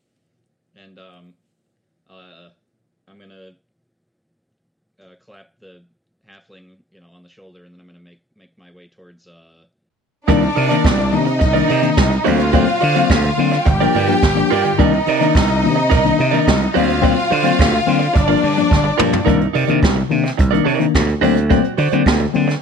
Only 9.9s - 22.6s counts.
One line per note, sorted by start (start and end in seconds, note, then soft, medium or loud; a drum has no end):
10.28 10.47 C2 loud
10.28 10.42 D#3 medium
10.28 10.42 A#3 medium
10.28 11.12 D4 medium
10.28 10.42 D4 loud
10.28 10.50 D#4 medium
10.28 10.42 A#4 medium
10.28 11.12 D5 medium
10.28 10.41 D5 medium
10.28 kick loud
10.28 closed hi-hat medium
10.42 muted clean electric guitar stroke soft
10.42 closed hi-hat soft
10.55 10.76 C3 medium
10.55 10.70 C3 medium
10.55 10.70 D#4 soft
10.55 10.69 A#4 medium
10.55 10.68 D5 medium
10.55 open hi-hat medium
10.69 10.84 D#3 medium
10.69 10.84 A#3 medium
10.69 10.84 D4 medium
10.69 10.83 D#4 soft
10.69 10.84 A#4 medium
10.69 10.84 D5 medium
10.69 closed hi-hat soft
10.84 11.15 C2 loud
10.84 10.91 A#3 soft
10.84 10.91 D4 soft
10.84 muted clean electric guitar stroke soft
10.84 kick loud
10.84 snare loud
10.84 closed hi-hat medium
10.98 11.12 C3 medium
10.98 muted clean electric guitar stroke soft
10.98 closed hi-hat soft
11.12 11.43 C3 medium
11.12 11.26 D#3 medium
11.12 11.26 A#3 medium
11.12 11.26 D4 medium
11.12 12.23 D#4 medium
11.12 12.24 D#5 medium
11.12 open hi-hat medium
11.25 muted clean electric guitar stroke soft
11.25 closed hi-hat soft
11.39 11.60 C2 medium
11.39 muted clean electric guitar stroke soft
11.39 kick medium
11.39 closed hi-hat medium
11.53 11.68 D#3 medium
11.53 11.68 A#3 medium
11.53 11.69 D4 medium
11.53 11.67 D#4 soft
11.53 11.68 A#4 medium
11.53 11.68 D5 medium
11.53 closed hi-hat medium
11.68 11.82 C3 medium
11.68 11.89 C3 medium
11.68 11.91 D#4 medium
11.68 11.82 A#4 medium
11.68 11.81 D5 medium
11.68 open hi-hat medium
11.82 11.96 D#3 medium
11.82 11.96 A#3 medium
11.82 11.96 D4 medium
11.82 muted clean electric guitar stroke soft
11.82 closed hi-hat soft
11.97 12.16 C2 medium
11.97 12.11 C3 medium
11.97 kick medium
11.97 snare medium
11.97 closed hi-hat medium
12.10 muted clean electric guitar stroke soft
12.10 closed hi-hat soft
12.24 12.64 D2 medium
12.24 12.39 F#3 medium
12.24 12.39 A#3 medium
12.24 12.39 C4 medium
12.24 13.64 F4 medium
12.24 12.47 F#4 medium
12.24 12.39 C5 medium
12.24 12.38 D5 medium
12.24 13.64 F5 medium
12.24 open hi-hat medium
12.39 12.46 A#3 soft
12.39 12.46 C4 soft
12.39 muted clean electric guitar stroke soft
12.39 closed hi-hat soft
12.53 12.67 F#3 medium
12.53 12.67 A#3 medium
12.53 12.67 C4 loud
12.53 12.75 F#4 medium
12.53 12.67 C5 medium
12.53 12.66 D5 medium
12.53 kick loud
12.53 closed hi-hat medium
12.67 muted clean electric guitar stroke soft
12.67 closed hi-hat soft
12.80 12.95 D3 medium
12.80 13.02 D3 loud
12.80 12.94 F#4 medium
12.80 12.94 C5 medium
12.80 12.93 D5 medium
12.80 open hi-hat medium
12.94 13.09 F#3 medium
12.94 13.09 A#3 medium
12.94 13.09 C4 medium
12.94 13.08 F#4 medium
12.94 13.08 C5 medium
12.94 13.08 D5 medium
12.94 closed hi-hat soft
13.09 13.29 D2 medium
13.09 13.16 A#3 soft
13.09 13.16 C4 soft
13.09 muted clean electric guitar stroke soft
13.09 kick medium
13.09 snare medium
13.09 closed hi-hat medium
13.23 13.38 D3 medium
13.23 muted clean electric guitar stroke soft
13.23 closed hi-hat soft
13.38 13.57 D3 medium
13.38 13.51 F#3 medium
13.38 13.51 A#3 medium
13.38 13.51 C4 medium
13.38 open hi-hat medium
13.52 muted clean electric guitar stroke soft
13.52 snare soft
13.52 closed hi-hat soft
13.65 13.86 G1 loud
13.65 14.77 G4 medium
13.65 14.77 G5 medium
13.65 muted clean electric guitar stroke soft
13.65 kick loud
13.65 closed hi-hat medium
13.80 13.94 F3 medium
13.80 13.94 A#3 medium
13.80 13.94 D4 medium
13.80 13.93 F4 medium
13.80 13.94 A#4 medium
13.80 13.95 D5 medium
13.80 closed hi-hat soft
13.94 14.07 G2 medium
13.94 14.14 G2 medium
13.94 14.08 D3 medium
13.94 14.16 F4 medium
13.94 14.09 A#4 medium
13.94 14.08 D5 medium
13.94 open hi-hat medium
14.08 14.22 F3 medium
14.08 14.22 A#3 medium
14.08 14.22 D4 medium
14.08 muted clean electric guitar stroke soft
14.08 closed hi-hat soft
14.23 14.42 G1 loud
14.23 kick medium
14.23 snare medium
14.23 closed hi-hat medium
14.35 14.49 F3 medium
14.35 14.49 A#3 medium
14.35 14.49 D4 medium
14.35 muted clean electric guitar stroke soft
14.35 closed hi-hat soft
14.50 14.70 G2 loud
14.50 14.72 F4 medium
14.50 14.65 A#4 medium
14.50 14.64 D5 medium
14.50 open hi-hat medium
14.64 14.78 G2 medium
14.64 14.78 D3 medium
14.64 muted clean electric guitar stroke soft
14.64 closed hi-hat soft
14.78 14.98 C2 loud
14.78 14.92 D#3 medium
14.78 14.92 A#3 medium
14.78 14.92 D4 loud
14.78 15.01 D#4 medium
14.78 16.71 D#4 medium
14.78 14.92 A#4 medium
14.78 14.91 D5 medium
14.78 16.71 D#5 medium
14.78 kick medium
14.78 closed hi-hat medium
14.93 muted clean electric guitar stroke soft
14.93 closed hi-hat soft
15.07 15.20 C3 medium
15.07 15.26 C3 medium
15.07 15.21 D#4 medium
15.07 15.20 A#4 medium
15.07 15.19 D5 medium
15.07 open hi-hat medium
15.20 15.34 D#3 medium
15.20 15.34 A#3 medium
15.20 15.34 D4 medium
15.20 15.33 D#4 medium
15.20 15.33 A#4 medium
15.20 15.34 D5 medium
15.20 closed hi-hat soft
15.34 15.66 C2 loud
15.34 15.41 A#3 soft
15.34 15.41 D4 soft
15.34 muted clean electric guitar stroke soft
15.34 kick loud
15.34 snare loud
15.34 closed hi-hat medium
15.48 15.62 C3 medium
15.48 muted clean electric guitar stroke soft
15.48 closed hi-hat soft
15.63 15.93 C3 medium
15.63 15.76 D#3 medium
15.63 15.76 A#3 medium
15.63 15.77 D4 medium
15.63 open hi-hat medium
15.76 muted clean electric guitar stroke soft
15.76 closed hi-hat soft
15.90 16.10 C2 medium
15.90 16.12 D#4 medium
15.90 16.03 A#4 medium
15.90 16.02 D5 medium
15.90 kick loud
15.90 closed hi-hat medium
16.03 16.18 D#3 medium
16.03 16.18 A#3 medium
16.03 16.18 D4 medium
16.03 muted clean electric guitar stroke soft
16.03 closed hi-hat soft
16.18 16.32 C3 medium
16.18 16.38 C3 medium
16.18 muted clean electric guitar stroke soft
16.18 open hi-hat medium
16.31 16.46 D#3 medium
16.31 16.47 A#3 medium
16.31 16.46 D4 medium
16.31 16.50 D#4 soft
16.31 16.50 A#4 soft
16.31 16.49 D5 medium
16.31 closed hi-hat soft
16.47 16.66 C2 loud
16.47 16.61 C3 medium
16.47 kick medium
16.47 snare loud
16.47 closed hi-hat medium
16.61 muted clean electric guitar stroke soft
16.61 closed hi-hat soft
16.74 17.13 D2 loud
16.74 16.88 F#3 medium
16.74 16.87 A#3 medium
16.74 16.87 C4 medium
16.74 18.13 F4 medium
16.74 16.96 F#4 medium
16.74 16.89 C5 medium
16.74 16.88 D5 loud
16.74 18.13 F5 loud
16.74 open hi-hat medium
16.88 16.95 A#3 soft
16.88 16.94 C4 soft
16.88 muted clean electric guitar stroke soft
16.88 closed hi-hat soft
17.01 17.15 F#3 medium
17.01 17.16 A#3 medium
17.01 17.16 C4 loud
17.01 17.25 F#4 medium
17.01 17.17 C5 medium
17.01 17.15 D5 medium
17.01 kick loud
17.01 closed hi-hat medium
17.16 muted clean electric guitar stroke soft
17.16 closed hi-hat soft
17.30 17.44 D3 medium
17.30 17.50 D3 loud
17.30 17.44 F#4 medium
17.30 17.44 C5 medium
17.30 17.43 D5 medium
17.30 open hi-hat medium
17.44 17.57 F#3 medium
17.44 17.58 A#3 medium
17.44 17.58 C4 medium
17.44 17.57 F#4 medium
17.44 17.58 C5 medium
17.44 17.58 D5 medium
17.44 closed hi-hat soft
17.58 17.78 D2 medium
17.58 17.65 A#3 soft
17.58 17.65 C4 soft
17.58 muted clean electric guitar stroke soft
17.58 kick loud
17.58 snare loud
17.58 closed hi-hat medium
17.72 17.86 D3 medium
17.72 muted clean electric guitar stroke soft
17.72 closed hi-hat soft
17.86 18.06 D3 medium
17.86 18.00 F#3 medium
17.86 18.00 A#3 medium
17.86 18.00 C4 medium
17.86 open hi-hat medium
17.99 muted clean electric guitar stroke medium
17.99 closed hi-hat soft
18.14 18.34 G1 loud
18.14 19.25 D4 medium
18.14 19.25 D5 medium
18.14 muted clean electric guitar stroke soft
18.14 kick loud
18.14 closed hi-hat medium
18.28 18.42 F3 medium
18.28 18.42 A#3 medium
18.28 18.42 D4 medium
18.28 18.40 F4 medium
18.28 18.41 A#4 medium
18.28 18.41 D5 medium
18.28 closed hi-hat medium
18.41 18.62 G2 medium
18.41 18.56 G2 medium
18.41 18.56 D3 medium
18.41 muted clean electric guitar stroke soft
18.41 open hi-hat medium
18.56 18.70 F3 medium
18.56 18.70 A#3 medium
18.56 18.71 D4 medium
18.56 muted clean electric guitar stroke soft
18.56 closed hi-hat soft
18.71 18.90 G1 loud
18.71 18.84 G2 medium
18.71 18.84 D3 medium
18.71 kick loud
18.71 snare soft
18.84 muted clean electric guitar stroke soft
18.98 19.18 G2 loud
18.98 19.13 F3 medium
18.98 19.11 A#3 medium
18.98 19.12 D4 medium
18.98 19.20 F4 medium
18.98 19.12 A#4 medium
18.98 19.11 D5 medium
18.98 mid tom medium
19.12 19.18 A#3 soft
19.12 19.19 D4 soft
19.12 muted clean electric guitar stroke soft
19.12 floor tom medium
19.25 19.46 C2 medium
19.25 19.39 D#3 medium
19.25 19.40 A#3 medium
19.25 19.40 D4 loud
19.25 19.48 D#4 medium
19.25 19.40 A#4 medium
19.25 19.39 D5 medium
19.25 kick medium
19.25 closed hi-hat medium
19.40 muted clean electric guitar stroke soft
19.40 closed hi-hat soft
19.53 19.68 C3 medium
19.53 19.64 C3 medium
19.53 19.68 D#4 medium
19.53 19.67 A#4 medium
19.53 19.66 D5 medium
19.53 open hi-hat medium
19.67 19.79 C3 medium
19.67 19.82 D#3 medium
19.67 19.81 A#3 medium
19.67 19.81 D4 medium
19.67 19.80 D#4 medium
19.67 19.81 A#4 medium
19.67 19.82 D5 medium
19.67 closed hi-hat soft
19.81 20.02 C2 loud
19.81 19.88 A#3 soft
19.81 19.88 D4 soft
19.81 muted clean electric guitar stroke soft
19.81 kick loud
19.81 snare loud
19.81 closed hi-hat medium
19.96 20.09 C3 medium
19.96 muted clean electric guitar stroke medium
19.96 closed hi-hat soft
20.10 20.29 C3 medium
20.10 20.23 D#3 medium
20.10 20.23 A#3 medium
20.10 20.24 D4 medium
20.10 open hi-hat medium
20.24 muted clean electric guitar stroke soft
20.24 snare soft
20.24 closed hi-hat soft
20.37 20.58 C2 loud
20.37 muted clean electric guitar stroke soft
20.37 kick loud
20.37 closed hi-hat medium
20.51 20.66 D#3 medium
20.51 20.66 A#3 medium
20.51 20.66 D4 medium
20.51 20.63 D#4 soft
20.51 20.64 A#4 soft
20.51 20.65 D5 medium
20.51 closed hi-hat soft
20.64 20.85 C3 medium
20.64 20.79 C3 medium
20.64 20.87 D#4 medium
20.64 20.79 A#4 medium
20.64 20.78 D5 medium
20.64 open hi-hat medium
20.79 20.93 D#3 medium
20.79 20.93 A#3 medium
20.79 20.93 D4 medium
20.79 muted clean electric guitar stroke soft
20.79 closed hi-hat soft
20.95 21.14 D2 loud
20.95 kick medium
20.95 snare medium
20.95 closed hi-hat medium
21.07 muted clean electric guitar stroke soft
21.07 closed hi-hat soft
21.21 21.59 D2 medium
21.21 21.36 F#3 medium
21.21 21.36 A#3 medium
21.21 21.36 C4 medium
21.21 21.44 F#4 medium
21.21 21.35 C5 loud
21.21 21.34 D5 loud
21.21 open hi-hat medium
21.35 muted clean electric guitar stroke soft
21.35 closed hi-hat soft
21.49 21.63 F#3 medium
21.49 21.64 A#3 medium
21.49 21.64 C4 loud
21.49 21.72 F#4 medium
21.49 21.64 C5 medium
21.49 21.63 D5 medium
21.49 kick loud
21.49 closed hi-hat medium
21.64 muted clean electric guitar stroke soft
21.64 closed hi-hat soft
21.77 21.88 D3 medium
21.77 21.91 D3 medium
21.77 21.92 F#4 medium
21.77 21.91 C5 medium
21.77 21.90 D5 medium
21.77 open hi-hat medium
21.91 22.02 D3 medium
21.91 22.06 F#3 medium
21.91 22.05 A#3 medium
21.91 22.05 C4 medium
21.91 22.05 F#4 soft
21.91 22.05 C5 medium
21.91 22.06 D5 medium
21.91 closed hi-hat soft
22.06 22.25 D2 loud
22.06 22.12 A#3 soft
22.06 22.12 C4 soft
22.06 muted clean electric guitar stroke soft
22.06 kick loud
22.06 snare loud
22.06 closed hi-hat medium
22.20 22.33 D3 medium
22.20 muted clean electric guitar stroke soft
22.20 closed hi-hat soft
22.33 22.53 D3 medium
22.33 22.47 F#3 medium
22.33 22.47 A#3 medium
22.33 22.47 C4 medium
22.33 open hi-hat medium
22.48 muted clean electric guitar stroke soft
22.48 snare soft
22.48 closed hi-hat soft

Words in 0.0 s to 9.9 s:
and um, uh, I'm gonna uh, clap the halfling, you know, on the shoulder, and then I'm gonna make make my way towards uh,